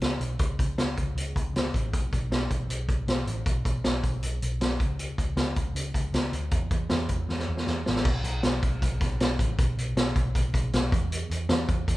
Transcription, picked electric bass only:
0.02 C#2
0.20 B1
0.39 C#2
0.59 C#2
0.78 C#2
0.97 C#2
1.15 C#2
1.36 C#2
1.53 C#2
1.74 A1
1.93 B1
2.12 B1
2.30 B1
2.51 B1
2.69 B1
2.89 B1
3.07 B1
3.27 A1
3.46 B1
3.65 B1
3.85 B1
4.04 B1
4.23 B1
4.43 B1
4.60 B1
4.80 C#2
5.18 C#2
5.36 C#2
5.56 C#2
5.74 C#2
5.95 C#2
6.13 C#2
6.32 D2
6.52 E2
6.71 E2
6.91 E2
7.09 E2
7.28 E2
7.49 E2
7.67 E2
7.87 A1
8.05 B1
8.24 B1
8.44 B1
8.63 B1
8.82 B1
9.00 B1
9.20 B1
9.39 A1
9.59 B1
9.78 B1
9.96 B1
10.16 B1
10.35 B1
10.54 B1
10.74 B1
10.92 E2
11.30 E2
11.49 E2
11.69 E2
11.88 E2

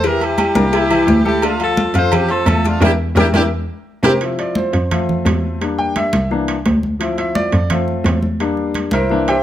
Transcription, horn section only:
0.05 G4 A#4
0.23 E4 G4
1.26 E4 G4
1.43 D4 F4
1.61 F4 A4
1.96 A4 C5
2.14 C4 G4
2.30 F4 A4
2.66 D4 F4
2.83 D4 E4 G4
3.18 D4 E4 G4
3.34 D4 E4 G4
4.04 C4 E4 G4

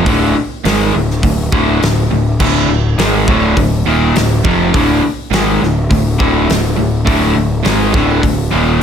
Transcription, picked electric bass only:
0.07 D1
0.36 muted picked electric bass stroke
0.65 G#1
0.94 D1
1.23 D1
1.52 D1
1.82 D1
2.11 D1
2.40 D1
2.68 D1
2.98 G#1
3.28 D1
3.57 D1
3.86 D#1
4.15 D1
4.45 F1
4.75 D1
5.03 muted picked electric bass stroke
5.31 G#1
5.61 D1
5.91 D1
6.20 D1
6.50 D1
6.78 D1
7.07 D1
7.37 D1
7.65 G#1
7.94 D1
8.23 D1
8.53 D#1

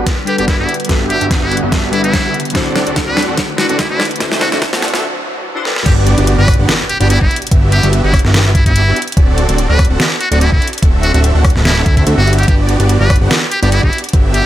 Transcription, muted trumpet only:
0.27 G4
0.39 G4
0.48 E4
0.59 E4
1.10 G4
1.42 E4
1.93 E4
2.04 E4
3.07 B4
3.58 F#4
3.69 F#4
3.79 E4
3.90 E4
4.41 F#4
4.52 F#4
5.86 G4
6.39 B4
6.89 G4
7.01 G4
7.10 E4
7.21 E4
7.72 G4
8.04 E4
8.55 E4
8.66 E4
9.70 B4
10.21 F#4
10.32 F#4
10.41 E4
10.52 E4
11.03 F#4
11.14 F#4
11.65 E4
11.86 E4
11.97 E4
12.18 F#4
12.39 G4
12.48 G4
13.00 B4
13.51 G4
13.63 G4
13.72 E4
13.83 E4
14.34 G4

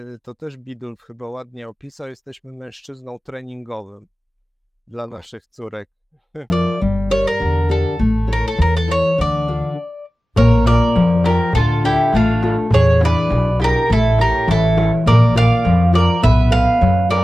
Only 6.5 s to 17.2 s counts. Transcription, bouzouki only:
6.52 D5
7.11 C#5
7.27 A#4
7.71 A4
8.33 A#4
8.48 A4
8.62 A#4
8.77 A4
8.91 C#5
9.21 D5
10.37 C#5
10.67 D5
11.26 A#4
11.55 A4
11.85 G4
12.16 F4
12.74 C#5
13.05 D5
13.64 A#4
13.93 A4
14.21 A#4
14.51 A4
15.07 D5
15.37 F5
15.95 D5
16.23 E5
16.52 F5
17.10 D5

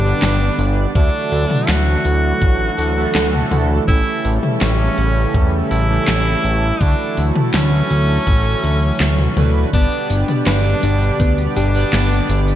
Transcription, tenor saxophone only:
Already playing: D4
0.95 D4
1.68 F#4
3.88 E4
4.61 C#4
5.71 E4
6.81 D4
7.54 C#4
9.74 D4
10.47 D4
11.56 D4

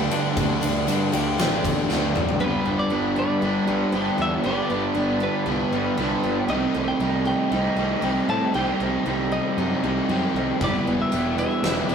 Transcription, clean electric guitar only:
Already playing: G5
2.41 B4
2.79 D5
3.19 D5
3.92 C5
4.22 E5
4.46 D5
5.23 B4
6.50 D#5
6.88 G5
7.27 G5
8.30 A5
8.55 G5
9.32 D#5
10.64 D5
11.02 E5
11.39 E5

